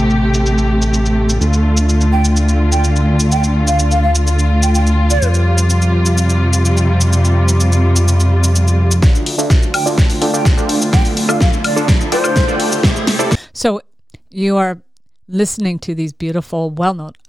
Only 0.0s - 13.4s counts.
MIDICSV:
0, 0, Header, 1, 7, 480
1, 0, Start_track
1, 0, Key_signature, -1, "minor"
1, 0, Tempo, 476190
1, 1417, Time_signature, 4, 2, 24, 8
1, 13462, End_track
2, 0, Start_track
2, 0, Title_t, "Flute"
2, 0, Program_c, 0, 73
2, 2137, Note_on_c, 0, 79, 89
2, 2246, Note_off_c, 0, 79, 0
2, 2738, Note_on_c, 0, 79, 82
2, 2846, Note_off_c, 0, 79, 0
2, 3338, Note_on_c, 0, 79, 85
2, 3446, Note_off_c, 0, 79, 0
2, 3699, Note_on_c, 0, 77, 86
2, 3807, Note_off_c, 0, 77, 0
2, 3939, Note_on_c, 0, 77, 82
2, 4015, Note_off_c, 0, 77, 0
2, 4059, Note_on_c, 0, 77, 73
2, 4135, Note_off_c, 0, 77, 0
2, 4659, Note_on_c, 0, 79, 80
2, 4735, Note_off_c, 0, 79, 0
2, 4779, Note_on_c, 0, 79, 68
2, 4855, Note_off_c, 0, 79, 0
2, 5138, Note_on_c, 0, 74, 91
2, 5306, Note_off_c, 0, 74, 0
2, 9818, Note_on_c, 0, 79, 90
2, 9927, Note_off_c, 0, 79, 0
2, 10418, Note_on_c, 0, 79, 84
2, 10526, Note_off_c, 0, 79, 0
2, 11017, Note_on_c, 0, 79, 96
2, 11126, Note_off_c, 0, 79, 0
2, 11378, Note_on_c, 0, 77, 82
2, 11455, Note_off_c, 0, 77, 0
2, 11499, Note_on_c, 0, 77, 76
2, 11575, Note_off_c, 0, 77, 0
2, 11739, Note_on_c, 0, 74, 90
2, 11847, Note_off_c, 0, 74, 0
2, 12217, Note_on_c, 0, 72, 97
2, 12578, Note_off_c, 0, 72, 0
2, 13462, End_track
3, 0, Start_track
3, 0, Title_t, "Supersaw synth"
3, 0, Program_c, 1, 81
3, 9097, Note_on_c, 1, 69, 74
3, 9097, Note_on_c, 1, 77, 87
3, 9098, Note_on_c, 1, 62, 80
3, 9098, Note_on_c, 1, 65, 78
3, 9098, Note_on_c, 1, 74, 77
3, 9277, Note_off_c, 1, 62, 0
3, 9277, Note_off_c, 1, 65, 0
3, 9277, Note_off_c, 1, 69, 0
3, 9277, Note_off_c, 1, 74, 0
3, 9277, Note_off_c, 1, 77, 0
3, 9456, Note_on_c, 1, 62, 83
3, 9456, Note_on_c, 1, 69, 76
3, 9457, Note_on_c, 1, 65, 79
3, 9457, Note_on_c, 1, 74, 79
3, 9457, Note_on_c, 1, 76, 92
3, 9744, Note_off_c, 1, 62, 0
3, 9744, Note_off_c, 1, 65, 0
3, 9744, Note_off_c, 1, 69, 0
3, 9744, Note_off_c, 1, 74, 0
3, 9744, Note_off_c, 1, 76, 0
3, 9936, Note_on_c, 1, 62, 84
3, 9937, Note_on_c, 1, 65, 81
3, 9937, Note_on_c, 1, 69, 80
3, 9937, Note_on_c, 1, 74, 80
3, 9937, Note_on_c, 1, 81, 97
3, 10268, Note_off_c, 1, 62, 0
3, 10268, Note_off_c, 1, 74, 0
3, 10269, Note_off_c, 1, 65, 0
3, 10269, Note_off_c, 1, 69, 0
3, 10269, Note_off_c, 1, 81, 0
3, 10297, Note_on_c, 1, 62, 78
3, 10297, Note_on_c, 1, 65, 74
3, 10297, Note_on_c, 1, 69, 70
3, 10297, Note_on_c, 1, 74, 76
3, 10297, Note_on_c, 1, 79, 89
3, 10399, Note_off_c, 1, 65, 0
3, 10399, Note_off_c, 1, 74, 0
3, 10399, Note_off_c, 1, 79, 0
3, 10400, Note_off_c, 1, 62, 0
3, 10400, Note_off_c, 1, 69, 0
3, 10418, Note_on_c, 1, 62, 85
3, 10418, Note_on_c, 1, 65, 75
3, 10418, Note_on_c, 1, 69, 78
3, 10418, Note_on_c, 1, 74, 77
3, 10418, Note_on_c, 1, 79, 88
3, 10629, Note_off_c, 1, 62, 0
3, 10629, Note_off_c, 1, 65, 0
3, 10629, Note_off_c, 1, 69, 0
3, 10629, Note_off_c, 1, 74, 0
3, 10629, Note_off_c, 1, 79, 0
3, 10656, Note_on_c, 1, 79, 108
3, 10657, Note_on_c, 1, 62, 100
3, 10657, Note_on_c, 1, 65, 89
3, 10657, Note_on_c, 1, 69, 89
3, 10657, Note_on_c, 1, 74, 91
3, 10988, Note_off_c, 1, 79, 0
3, 10989, Note_off_c, 1, 62, 0
3, 10989, Note_off_c, 1, 65, 0
3, 10989, Note_off_c, 1, 69, 0
3, 10989, Note_off_c, 1, 74, 0
3, 11016, Note_on_c, 1, 62, 84
3, 11016, Note_on_c, 1, 65, 75
3, 11016, Note_on_c, 1, 69, 79
3, 11016, Note_on_c, 1, 77, 91
3, 11017, Note_on_c, 1, 74, 79
3, 11196, Note_off_c, 1, 62, 0
3, 11196, Note_off_c, 1, 69, 0
3, 11196, Note_off_c, 1, 77, 0
3, 11197, Note_off_c, 1, 65, 0
3, 11197, Note_off_c, 1, 74, 0
3, 11376, Note_on_c, 1, 76, 92
3, 11377, Note_on_c, 1, 62, 86
3, 11377, Note_on_c, 1, 65, 76
3, 11377, Note_on_c, 1, 69, 80
3, 11377, Note_on_c, 1, 74, 75
3, 11664, Note_off_c, 1, 62, 0
3, 11664, Note_off_c, 1, 65, 0
3, 11664, Note_off_c, 1, 69, 0
3, 11664, Note_off_c, 1, 76, 0
3, 11665, Note_off_c, 1, 74, 0
3, 11857, Note_on_c, 1, 65, 83
3, 11857, Note_on_c, 1, 69, 82
3, 11857, Note_on_c, 1, 74, 83
3, 11857, Note_on_c, 1, 81, 96
3, 11858, Note_on_c, 1, 62, 88
3, 12189, Note_off_c, 1, 62, 0
3, 12189, Note_off_c, 1, 65, 0
3, 12189, Note_off_c, 1, 69, 0
3, 12189, Note_off_c, 1, 74, 0
3, 12189, Note_off_c, 1, 81, 0
3, 12217, Note_on_c, 1, 65, 74
3, 12217, Note_on_c, 1, 69, 71
3, 12217, Note_on_c, 1, 79, 90
3, 12218, Note_on_c, 1, 62, 79
3, 12218, Note_on_c, 1, 74, 71
3, 12319, Note_off_c, 1, 69, 0
3, 12320, Note_off_c, 1, 62, 0
3, 12320, Note_off_c, 1, 65, 0
3, 12320, Note_off_c, 1, 74, 0
3, 12320, Note_off_c, 1, 79, 0
3, 12337, Note_on_c, 1, 62, 86
3, 12337, Note_on_c, 1, 65, 79
3, 12337, Note_on_c, 1, 69, 77
3, 12337, Note_on_c, 1, 74, 73
3, 12337, Note_on_c, 1, 79, 94
3, 12548, Note_off_c, 1, 74, 0
3, 12549, Note_off_c, 1, 62, 0
3, 12549, Note_off_c, 1, 65, 0
3, 12549, Note_off_c, 1, 69, 0
3, 12549, Note_off_c, 1, 79, 0
3, 12578, Note_on_c, 1, 62, 95
3, 12578, Note_on_c, 1, 65, 90
3, 12578, Note_on_c, 1, 69, 92
3, 12578, Note_on_c, 1, 74, 92
3, 12578, Note_on_c, 1, 79, 107
3, 12909, Note_off_c, 1, 62, 0
3, 12909, Note_off_c, 1, 65, 0
3, 12909, Note_off_c, 1, 69, 0
3, 12909, Note_off_c, 1, 74, 0
3, 12909, Note_off_c, 1, 79, 0
3, 12937, Note_on_c, 1, 64, 84
3, 12937, Note_on_c, 1, 67, 79
3, 12937, Note_on_c, 1, 69, 79
3, 12937, Note_on_c, 1, 76, 96
3, 12938, Note_on_c, 1, 72, 76
3, 13117, Note_off_c, 1, 64, 0
3, 13117, Note_off_c, 1, 67, 0
3, 13117, Note_off_c, 1, 69, 0
3, 13117, Note_off_c, 1, 72, 0
3, 13117, Note_off_c, 1, 76, 0
3, 13297, Note_on_c, 1, 64, 84
3, 13297, Note_on_c, 1, 67, 79
3, 13297, Note_on_c, 1, 69, 78
3, 13297, Note_on_c, 1, 72, 77
3, 13297, Note_on_c, 1, 74, 93
3, 13462, Note_off_c, 1, 64, 0
3, 13462, Note_off_c, 1, 67, 0
3, 13462, Note_off_c, 1, 69, 0
3, 13462, Note_off_c, 1, 72, 0
3, 13462, Note_off_c, 1, 74, 0
3, 13462, End_track
4, 0, Start_track
4, 0, Title_t, "String section"
4, 0, Program_c, 2, 48
4, 0, Note_on_c, 2, 48, 77
4, 0, Note_on_c, 2, 57, 72
4, 0, Note_on_c, 2, 67, 85
4, 1379, Note_off_c, 2, 48, 0
4, 1379, Note_off_c, 2, 67, 0
4, 1415, Note_on_c, 2, 50, 74
4, 1415, Note_on_c, 2, 65, 83
4, 5217, Note_off_c, 2, 57, 0
4, 5218, Note_off_c, 2, 50, 0
4, 5257, Note_on_c, 2, 48, 80
4, 5258, Note_on_c, 2, 55, 72
4, 9056, Note_off_c, 2, 65, 0
4, 9059, Note_off_c, 2, 48, 0
4, 9059, Note_off_c, 2, 55, 0
4, 9095, Note_on_c, 2, 50, 78
4, 9096, Note_on_c, 2, 65, 86
4, 9097, Note_on_c, 2, 57, 74
4, 12898, Note_off_c, 2, 50, 0
4, 12898, Note_off_c, 2, 65, 0
4, 12935, Note_on_c, 2, 48, 82
4, 12937, Note_on_c, 2, 67, 92
4, 13462, Note_off_c, 2, 48, 0
4, 13462, Note_off_c, 2, 57, 0
4, 13462, Note_off_c, 2, 67, 0
4, 13462, End_track
5, 0, Start_track
5, 0, Title_t, "Analog synth bass"
5, 0, Program_c, 3, 38
5, 0, Note_on_c, 3, 33, 86
5, 1394, Note_off_c, 3, 33, 0
5, 1418, Note_on_c, 3, 38, 90
5, 5234, Note_off_c, 3, 38, 0
5, 5258, Note_on_c, 3, 41, 86
5, 9074, Note_off_c, 3, 41, 0
5, 9097, Note_on_c, 3, 38, 100
5, 9433, Note_off_c, 3, 38, 0
5, 9457, Note_on_c, 3, 38, 100
5, 9914, Note_off_c, 3, 38, 0
5, 9937, Note_on_c, 3, 38, 91
5, 10273, Note_off_c, 3, 38, 0
5, 10297, Note_on_c, 3, 38, 93
5, 10393, Note_off_c, 3, 38, 0
5, 10417, Note_on_c, 3, 38, 96
5, 10633, Note_off_c, 3, 38, 0
5, 10657, Note_on_c, 3, 38, 95
5, 10994, Note_off_c, 3, 38, 0
5, 11017, Note_on_c, 3, 38, 100
5, 11353, Note_off_c, 3, 38, 0
5, 11377, Note_on_c, 3, 38, 96
5, 11833, Note_off_c, 3, 38, 0
5, 11857, Note_on_c, 3, 38, 90
5, 12193, Note_off_c, 3, 38, 0
5, 12218, Note_on_c, 3, 38, 99
5, 12314, Note_off_c, 3, 38, 0
5, 12338, Note_on_c, 3, 38, 98
5, 12554, Note_off_c, 3, 38, 0
5, 12578, Note_on_c, 3, 38, 95
5, 12914, Note_off_c, 3, 38, 0
5, 12937, Note_on_c, 3, 33, 102
5, 13273, Note_off_c, 3, 33, 0
5, 13297, Note_on_c, 3, 33, 95
5, 13462, Note_off_c, 3, 33, 0
5, 13462, End_track
6, 0, Start_track
6, 0, Title_t, "Riser"
6, 0, Program_c, 4, 103
6, 9097, Note_on_c, 4, 60, 77
6, 13462, Note_off_c, 4, 60, 0
6, 13462, End_track
7, 0, Start_track
7, 0, Title_t, "Drums"
7, 105, Note_on_c, 9, 82, 29
7, 205, Note_off_c, 9, 82, 0
7, 345, Note_on_c, 9, 82, 60
7, 446, Note_off_c, 9, 82, 0
7, 466, Note_on_c, 9, 82, 48
7, 567, Note_off_c, 9, 82, 0
7, 586, Note_on_c, 9, 82, 30
7, 687, Note_off_c, 9, 82, 0
7, 826, Note_on_c, 9, 82, 57
7, 926, Note_off_c, 9, 82, 0
7, 945, Note_on_c, 9, 82, 49
7, 1046, Note_off_c, 9, 82, 0
7, 1066, Note_on_c, 9, 82, 30
7, 1166, Note_off_c, 9, 82, 0
7, 1306, Note_on_c, 9, 82, 60
7, 1407, Note_off_c, 9, 82, 0
7, 1425, Note_on_c, 9, 82, 53
7, 1526, Note_off_c, 9, 82, 0
7, 1546, Note_on_c, 9, 82, 30
7, 1647, Note_off_c, 9, 82, 0
7, 1785, Note_on_c, 9, 82, 62
7, 1886, Note_off_c, 9, 82, 0
7, 1906, Note_on_c, 9, 82, 52
7, 2007, Note_off_c, 9, 82, 0
7, 2025, Note_on_c, 9, 82, 30
7, 2126, Note_off_c, 9, 82, 0
7, 2265, Note_on_c, 9, 82, 59
7, 2365, Note_off_c, 9, 82, 0
7, 2385, Note_on_c, 9, 82, 48
7, 2485, Note_off_c, 9, 82, 0
7, 2505, Note_on_c, 9, 82, 30
7, 2606, Note_off_c, 9, 82, 0
7, 2745, Note_on_c, 9, 82, 61
7, 2846, Note_off_c, 9, 82, 0
7, 2864, Note_on_c, 9, 82, 53
7, 2965, Note_off_c, 9, 82, 0
7, 2985, Note_on_c, 9, 82, 30
7, 3086, Note_off_c, 9, 82, 0
7, 3224, Note_on_c, 9, 82, 64
7, 3324, Note_off_c, 9, 82, 0
7, 3344, Note_on_c, 9, 82, 54
7, 3445, Note_off_c, 9, 82, 0
7, 3464, Note_on_c, 9, 82, 32
7, 3565, Note_off_c, 9, 82, 0
7, 3704, Note_on_c, 9, 82, 64
7, 3805, Note_off_c, 9, 82, 0
7, 3824, Note_on_c, 9, 82, 52
7, 3925, Note_off_c, 9, 82, 0
7, 3944, Note_on_c, 9, 82, 33
7, 4045, Note_off_c, 9, 82, 0
7, 4186, Note_on_c, 9, 82, 61
7, 4286, Note_off_c, 9, 82, 0
7, 4305, Note_on_c, 9, 82, 53
7, 4406, Note_off_c, 9, 82, 0
7, 4426, Note_on_c, 9, 82, 33
7, 4527, Note_off_c, 9, 82, 0
7, 4665, Note_on_c, 9, 82, 63
7, 4766, Note_off_c, 9, 82, 0
7, 4785, Note_on_c, 9, 82, 54
7, 4886, Note_off_c, 9, 82, 0
7, 4906, Note_on_c, 9, 82, 30
7, 5007, Note_off_c, 9, 82, 0
7, 5145, Note_on_c, 9, 82, 65
7, 5246, Note_off_c, 9, 82, 0
7, 5265, Note_on_c, 9, 82, 55
7, 5366, Note_off_c, 9, 82, 0
7, 5385, Note_on_c, 9, 82, 33
7, 5486, Note_off_c, 9, 82, 0
7, 5625, Note_on_c, 9, 82, 68
7, 5726, Note_off_c, 9, 82, 0
7, 5745, Note_on_c, 9, 82, 54
7, 5846, Note_off_c, 9, 82, 0
7, 5865, Note_on_c, 9, 82, 33
7, 5965, Note_off_c, 9, 82, 0
7, 6105, Note_on_c, 9, 82, 66
7, 6206, Note_off_c, 9, 82, 0
7, 6226, Note_on_c, 9, 82, 55
7, 6327, Note_off_c, 9, 82, 0
7, 6345, Note_on_c, 9, 82, 33
7, 6446, Note_off_c, 9, 82, 0
7, 6585, Note_on_c, 9, 82, 62
7, 6686, Note_off_c, 9, 82, 0
7, 6705, Note_on_c, 9, 82, 54
7, 6806, Note_off_c, 9, 82, 0
7, 6826, Note_on_c, 9, 82, 33
7, 6927, Note_off_c, 9, 82, 0
7, 7065, Note_on_c, 9, 82, 67
7, 7166, Note_off_c, 9, 82, 0
7, 7185, Note_on_c, 9, 82, 54
7, 7286, Note_off_c, 9, 82, 0
7, 7305, Note_on_c, 9, 82, 34
7, 7406, Note_off_c, 9, 82, 0
7, 7545, Note_on_c, 9, 82, 67
7, 7645, Note_off_c, 9, 82, 0
7, 7665, Note_on_c, 9, 82, 57
7, 7766, Note_off_c, 9, 82, 0
7, 7785, Note_on_c, 9, 82, 34
7, 7886, Note_off_c, 9, 82, 0
7, 8026, Note_on_c, 9, 82, 66
7, 8126, Note_off_c, 9, 82, 0
7, 8146, Note_on_c, 9, 82, 57
7, 8246, Note_off_c, 9, 82, 0
7, 8266, Note_on_c, 9, 82, 33
7, 8367, Note_off_c, 9, 82, 0
7, 8506, Note_on_c, 9, 82, 65
7, 8606, Note_off_c, 9, 82, 0
7, 8625, Note_on_c, 9, 82, 55
7, 8726, Note_off_c, 9, 82, 0
7, 8747, Note_on_c, 9, 82, 34
7, 8847, Note_off_c, 9, 82, 0
7, 8986, Note_on_c, 9, 82, 67
7, 9087, Note_off_c, 9, 82, 0
7, 9097, Note_on_c, 9, 36, 115
7, 9098, Note_on_c, 9, 38, 46
7, 9105, Note_on_c, 9, 82, 57
7, 9198, Note_off_c, 9, 36, 0
7, 9199, Note_off_c, 9, 38, 0
7, 9206, Note_off_c, 9, 82, 0
7, 9226, Note_on_c, 9, 82, 34
7, 9326, Note_off_c, 9, 82, 0
7, 9338, Note_on_c, 9, 46, 102
7, 9439, Note_off_c, 9, 46, 0
7, 9465, Note_on_c, 9, 82, 69
7, 9566, Note_off_c, 9, 82, 0
7, 9577, Note_on_c, 9, 36, 118
7, 9577, Note_on_c, 9, 38, 50
7, 9585, Note_on_c, 9, 82, 56
7, 9677, Note_off_c, 9, 36, 0
7, 9678, Note_off_c, 9, 38, 0
7, 9685, Note_off_c, 9, 82, 0
7, 9705, Note_on_c, 9, 82, 33
7, 9806, Note_off_c, 9, 82, 0
7, 9817, Note_on_c, 9, 46, 103
7, 9817, Note_on_c, 9, 76, 72
7, 9918, Note_off_c, 9, 46, 0
7, 9918, Note_off_c, 9, 76, 0
7, 9946, Note_on_c, 9, 82, 69
7, 10046, Note_off_c, 9, 82, 0
7, 10057, Note_on_c, 9, 36, 123
7, 10058, Note_on_c, 9, 38, 53
7, 10065, Note_on_c, 9, 82, 57
7, 10157, Note_off_c, 9, 36, 0
7, 10159, Note_off_c, 9, 38, 0
7, 10166, Note_off_c, 9, 82, 0
7, 10177, Note_on_c, 9, 46, 59
7, 10185, Note_on_c, 9, 82, 35
7, 10278, Note_off_c, 9, 46, 0
7, 10286, Note_off_c, 9, 82, 0
7, 10298, Note_on_c, 9, 46, 107
7, 10399, Note_off_c, 9, 46, 0
7, 10425, Note_on_c, 9, 82, 64
7, 10526, Note_off_c, 9, 82, 0
7, 10536, Note_on_c, 9, 36, 123
7, 10537, Note_on_c, 9, 38, 56
7, 10545, Note_on_c, 9, 82, 59
7, 10637, Note_off_c, 9, 36, 0
7, 10638, Note_off_c, 9, 38, 0
7, 10645, Note_off_c, 9, 82, 0
7, 10665, Note_on_c, 9, 82, 34
7, 10766, Note_off_c, 9, 82, 0
7, 10777, Note_on_c, 9, 46, 104
7, 10878, Note_off_c, 9, 46, 0
7, 10905, Note_on_c, 9, 82, 67
7, 11006, Note_off_c, 9, 82, 0
7, 11016, Note_on_c, 9, 36, 121
7, 11018, Note_on_c, 9, 38, 59
7, 11025, Note_on_c, 9, 82, 54
7, 11117, Note_off_c, 9, 36, 0
7, 11118, Note_off_c, 9, 38, 0
7, 11126, Note_off_c, 9, 82, 0
7, 11138, Note_on_c, 9, 46, 64
7, 11145, Note_on_c, 9, 82, 32
7, 11239, Note_off_c, 9, 46, 0
7, 11246, Note_off_c, 9, 82, 0
7, 11258, Note_on_c, 9, 46, 107
7, 11359, Note_off_c, 9, 46, 0
7, 11379, Note_on_c, 9, 76, 78
7, 11387, Note_on_c, 9, 82, 68
7, 11480, Note_off_c, 9, 76, 0
7, 11488, Note_off_c, 9, 82, 0
7, 11496, Note_on_c, 9, 36, 122
7, 11499, Note_on_c, 9, 38, 63
7, 11506, Note_on_c, 9, 82, 55
7, 11597, Note_off_c, 9, 36, 0
7, 11599, Note_off_c, 9, 38, 0
7, 11607, Note_off_c, 9, 82, 0
7, 11625, Note_on_c, 9, 82, 33
7, 11726, Note_off_c, 9, 82, 0
7, 11737, Note_on_c, 9, 46, 108
7, 11737, Note_on_c, 9, 76, 69
7, 11838, Note_off_c, 9, 46, 0
7, 11838, Note_off_c, 9, 76, 0
7, 11865, Note_on_c, 9, 82, 69
7, 11966, Note_off_c, 9, 82, 0
7, 11976, Note_on_c, 9, 36, 126
7, 11977, Note_on_c, 9, 38, 64
7, 11985, Note_on_c, 9, 82, 55
7, 12077, Note_off_c, 9, 36, 0
7, 12078, Note_off_c, 9, 38, 0
7, 12085, Note_off_c, 9, 82, 0
7, 12104, Note_on_c, 9, 82, 34
7, 12205, Note_off_c, 9, 82, 0
7, 12217, Note_on_c, 9, 46, 109
7, 12318, Note_off_c, 9, 46, 0
7, 12338, Note_on_c, 9, 76, 70
7, 12345, Note_on_c, 9, 82, 63
7, 12438, Note_off_c, 9, 76, 0
7, 12446, Note_off_c, 9, 82, 0
7, 12456, Note_on_c, 9, 36, 117
7, 12457, Note_on_c, 9, 38, 72
7, 12465, Note_on_c, 9, 82, 55
7, 12557, Note_off_c, 9, 36, 0
7, 12558, Note_off_c, 9, 38, 0
7, 12565, Note_off_c, 9, 82, 0
7, 12585, Note_on_c, 9, 82, 33
7, 12686, Note_off_c, 9, 82, 0
7, 12697, Note_on_c, 9, 46, 112
7, 12798, Note_off_c, 9, 46, 0
7, 12825, Note_on_c, 9, 82, 70
7, 12926, Note_off_c, 9, 82, 0
7, 12936, Note_on_c, 9, 36, 127
7, 12938, Note_on_c, 9, 38, 75
7, 12946, Note_on_c, 9, 82, 54
7, 13037, Note_off_c, 9, 36, 0
7, 13039, Note_off_c, 9, 38, 0
7, 13047, Note_off_c, 9, 82, 0
7, 13065, Note_on_c, 9, 82, 34
7, 13166, Note_off_c, 9, 82, 0
7, 13178, Note_on_c, 9, 38, 71
7, 13178, Note_on_c, 9, 46, 109
7, 13279, Note_off_c, 9, 38, 0
7, 13279, Note_off_c, 9, 46, 0
7, 13305, Note_on_c, 9, 82, 67
7, 13406, Note_off_c, 9, 82, 0
7, 13417, Note_on_c, 9, 36, 127
7, 13418, Note_on_c, 9, 38, 75
7, 13425, Note_on_c, 9, 82, 56
7, 13462, Note_off_c, 9, 36, 0
7, 13462, Note_off_c, 9, 38, 0
7, 13462, Note_off_c, 9, 82, 0
7, 13462, End_track
0, 0, End_of_file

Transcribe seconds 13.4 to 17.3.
So you are listening to these beautiful, well known,